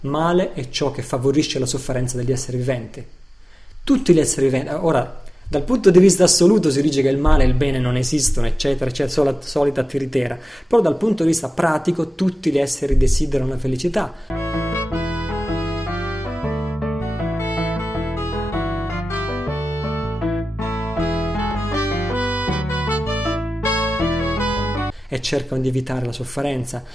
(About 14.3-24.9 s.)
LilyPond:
<<
  \new Staff \with { instrumentName = "Grand piano" } { \time 4/4 \key a \major \tempo 4 = 158 <e e' e''>8 <e e' e''>8 <a a' b'>8 <e e' e''>4 <gis gis' b'>8 <e e' e''>4 | <f f' f''>4 <b b' d''>8 <a a' d''>4 <a a' d''>4 <e e' e''>8~ | <e e' e''>8 <e e' e''>8 <a a' b'>8 <e e' e''>4 <gis gis' b'>8 <e e' e''>4 | <f f' f''>4 <b b' d''>8 <a a' d''>4 <a a' d''>4 <e e' e''>8 |
r8 <a a' a''>4 <e e' e''>4 <gis gis' gis''>4 <d' d'' d'''>8 | <f f' f''>8 <b b' b''>4 <fis fis' fis''>4 <a a' a''>4 <e' e'' e'''>8~ | <e' e'' e'''>8 <a a' a''>4 <e e' e''>4 <gis gis' gis''>4 <d' d'' d'''>8 | }
  \new Staff \with { instrumentName = "Horn section" } { \time 4/4 \key a \major <a' cis''>4 <a' cis''>8 <gis' b'>4 <e' gis'>4. | <d' g'>4 <b e'>4. r8 <d' fis'>4 | <e' a'>4 <e' a'>4 <e' gis'>4 <d' fis'>4 | <d' f'>8 <e' g'>4 <fis' a'>2 r8 |
r8 <cis' e'>4 <e' gis'>4 <fis' a'>8 <e' gis'>8 <d' g'>8~ | <d' g'>8 <g' b'>4 <g' b'>8 <fis' b'>8 <fis' a'>8 <a' d''>8. r16 | r8 <a' cis''>4 <b' d''>8 <gis' cis''>8 <gis' b'>4 <d' fis'>8 | }
  \new Staff \with { instrumentName = "Fingered electric bass" } { \clef bass \time 4/4 \key a \major a,,4. e,,4. g,,4~ | g,,4. d,4. a,,4~ | a,,4. e,,4. g,,4~ | g,,4. d,4. a,,4~ |
a,,4. e,,4. g,,4~ | g,,4. d,4. a,,4~ | a,,4. e,,4. g,,4 | }
>>